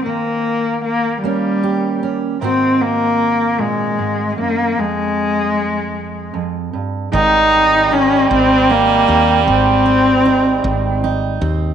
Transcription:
<<
  \new Staff \with { instrumentName = "Steel-string acoustic guitar" } { \time 6/8 \key aes \major \tempo 4. = 51 << { r4. des'8 g'8 des'8 | <ees c' ees' ges'>2. | r2. | <ees c' ees'>4 ees'4 ees'8 c'8 |
r8 c'8 ees'4 ees'8 c'8 | } \\ { ees4. bes4. | aes,4. bes,8 aes,8 ges,8 | f,2 f,8 g,8 | aes,2. |
aes,2. | } >> }
  \new Staff \with { instrumentName = "Cello" } { \time 6/8 \key aes \major bes4 bes8 g4 r8 | c'8 bes4 aes4 bes8 | aes2 r4 | ees'4 des'8 c'8 bes4 |
c'2 r4 | }
  \new Staff \with { instrumentName = "French horn" } { \clef bass \time 6/8 \key aes \major r2. | r2. | r2. | g2.~ |
g2~ g8 r8 | }
  \new Staff \with { instrumentName = "Fretless electric bass" } { \clef bass \time 6/8 \key aes \major r2. | r2. | r2. | aes,,4. aes,,4 ees,8 |
aes,,4. aes,,4 ees,8 | }
>>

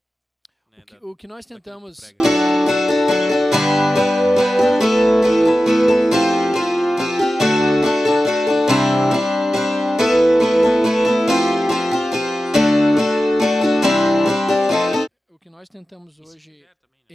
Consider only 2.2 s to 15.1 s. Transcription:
\new Staff \with { instrumentName = "Twelve-string acoustic guitar" } { \time 3/4 \key a \dorian \tempo 4 = 140 <fis d' fis' a'>4 <fis d' fis' a'>8 <d' fis' a'>8 <fis d' fis' a'>8 <d' fis' a'>8 | <g, d g b d' g'>4 <g b d' g'>4 <g b d' g'>8 <g b d' g'>8 | <a b e' a'>4 <a b e' a'>8 <b e' a'>8 <a b e' a'>8 <b e' a'>8 | <f c' f' g'>4 <f c' f' g'>4 <f c' f' g'>8 <c' f' g'>8 |
<d a d' fis' a'>4 <a d' fis' a'>8 <d' fis' a'>8 <a d' fis' a'>8 <d' fis' a'>8 | <c e g c' d' g'>4 <g c' d' g'>4 <g c' d' g'>4 | <a b e' a'>4 <a b e' a'>8 <b e' a'>8 <a b e' a'>8 <b e' a'>8 | <f c' f' g'>4 <f c' f' g'>8 <c' f' g'>8 <f c' f' g'>4 |
<d a d' fis' a'>4 <a d' fis' a'>4 <a d' fis' a'>8 <d' fis' a'>8 | <c e g c' d' g'>4 <g c' d' g'>8 <g c' d' g'>8 <f c' ees' a'>8 <c' ees' a'>8 | }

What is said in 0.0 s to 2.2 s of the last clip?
né, O que, da- o que nós tentamos,